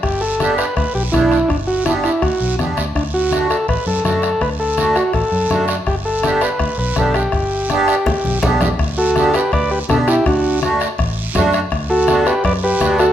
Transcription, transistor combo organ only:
X:1
M:4/4
L:1/8
Q:1/4=164
K:Glyd
V:1 name="Transistor combo organ"
G A2 B B G E2 | D F E E F2 z2 | D F2 A B A A2 | B A2 F A3 z |
G A2 B2 B A G- | G6 z2 | z [FA]2 [GB] [Bd] [GB] [DA] [EG] | [DF]2 z6 |
z [FA]2 [GB] [Bd] [GB]2 [FA] |]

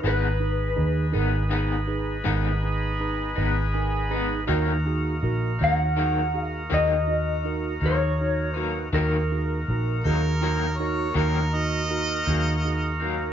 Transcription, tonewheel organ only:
X:1
M:12/8
L:1/8
Q:3/8=54
K:Ebm
V:1 name="Tonewheel organ"
[CEAc]12 | [B,EGB]12 | [B,EGB]12 |]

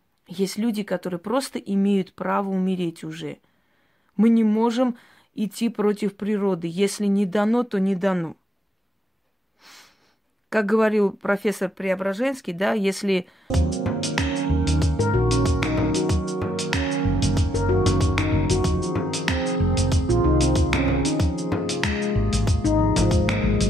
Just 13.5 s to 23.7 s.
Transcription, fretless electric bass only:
X:1
M:4/4
L:1/16
Q:"Swing 16ths" 1/4=94
K:Abmix
V:1 name="Fretless electric bass" clef=bass
E,, z4 z E,, E,,2 A,, B,,,4- B,,, z | z6 G,,, G,,,2 G,,,2 G,,,3 G,,, G,,, | F,,, z4 z F,,, F,,,2 B,,, C,,4- C,, z | z6 A,,, A,,,2 A,,,2 A,,,3 A,,, A,,, |]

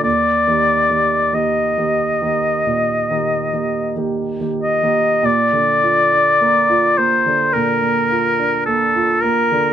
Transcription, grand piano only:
X:1
M:4/4
L:1/16
Q:1/4=51
K:Eb
V:1 name="Grand piano"
(3E,,2 [E,B,G]2 [E,B,G]2 (3[E,B,G]2 [E,B,G]2 [E,B,G]2 (3B,,2 [E,B,G]2 [E,B,G]2 (3[E,B,G]2 [E,B,G]2 [E,B,G]2 | [K:Bb] B,, D, F D B, F B, D, B,, B, F D B, F B, D, |]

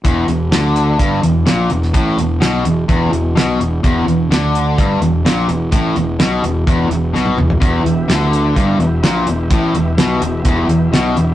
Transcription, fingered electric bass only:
X:1
M:4/4
L:1/8
Q:1/4=127
K:Em
V:1 name="Fingered electric bass" clef=bass
E,,, E,,, D,,2 G,,, E,,, ^A,,, E,,, | A,,, E,,, B,,, E,,, E,,, E,,, B,,, E,,, | E,,, E,,, D,,2 G,,, E,,, ^A,,, E,,, | A,,, E,,, B,,, E,,, E,,, E,,, B,,, E,,, |
E,,, E,,, D,,2 G,,, E,,, ^A,,, E,,, | A,,, E,,, B,,, E,,, E,,, E,,, B,,, E,,, |]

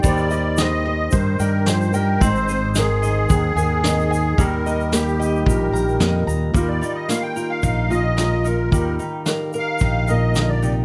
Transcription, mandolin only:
X:1
M:4/4
L:1/8
Q:1/4=110
K:Eb
V:1 name="Mandolin"
[G,g] e2 e2 g2 g | C e A e A a e a | G, e G e G b e b | G, E f B E f B E |
G, E f B E f B E |]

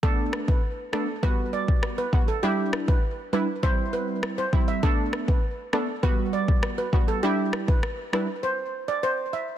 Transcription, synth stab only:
X:1
M:4/4
L:1/16
Q:1/4=100
K:Bphr
V:1 name="Synth stab"
[A,B,D]4 z2 [A,B,D] z [G,B,F]6 [G,B,F] z | [G,DE]4 z2 [G,DE] z [G,CE]6 [G,CE]2 | [A,B,D]4 z2 [A,B,D] z [G,B,F]6 [G,B,F]2 | [G,DE]4 z2 [G,DE] z8 z |]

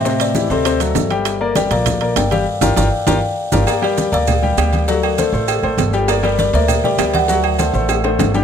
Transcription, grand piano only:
X:1
M:4/4
L:1/8
Q:1/4=199
K:Gm
V:1 name="Grand piano"
[C,Cc]2 [=E,=EG] [C,Cc] [C,Cc] [^F,^FA]2 [G,Gg]- | [G,Gg] [B,Bd] [G,Gg] [B,Bd]2 [B,Bd]2 [G,Gg] | z [FGB] [FGB] z [FGB] z2 [FGB] | [B,Bd] [G,Gg]2 [B,Bd]2 [G,Gg] [G,Gg]2 |
[^F,^F^f]2 [A,Ac] [A,Ac]2 [A,Ac]2 [G,Gg] | [B,Bd] [G,Gg]2 [B,Bd]2 [G,Gg] [G,Gg]2 | [^F,^F^f]2 [A,Ac] [A,Ac]2 [A,Ac]2 [G,Gg] |]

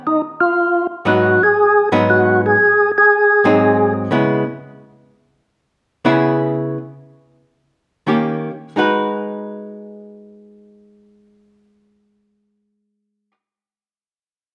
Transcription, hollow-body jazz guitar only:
X:1
M:4/4
L:1/8
Q:"Swing" 1/4=106
K:G#dor
V:1 name="Hollow-body jazz guitar"
z4 [G,,F,B,D] z2 [G,,F,B,D]- | [G,,F,B,D]2 z3 [G,,F,^B,D]3 | [K:G#m] [C,G,B,E] z6 [C,B,EG]- | [C,B,EG]2 z4 [D,A,C=G] z |
[G,DFB]8- | [G,DFB]8 |]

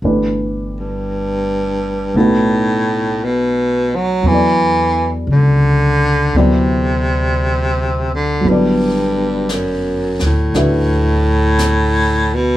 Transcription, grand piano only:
X:1
M:4/4
L:1/8
Q:"Swing" 1/4=57
K:G
V:1 name="Grand piano"
[E,A,DGB]4 [A,B,^DFB]4 | [F,B,EAd]4 [F,B,EAd]4 | [F,B,EAd]4 [DFBe]4 |]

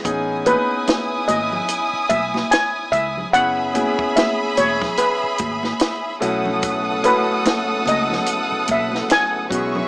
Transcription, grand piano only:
X:1
M:4/4
L:1/8
Q:"Swing 16ths" 1/4=73
K:Bmix
V:1 name="Grand piano"
[B,CDG] [B,CDB]3 z4 | [B,CEG] [B,CEG]3 z3 [A,CEF]- | [A,CEF] [A,CEF]3 z3 [F,G,B,CF] |]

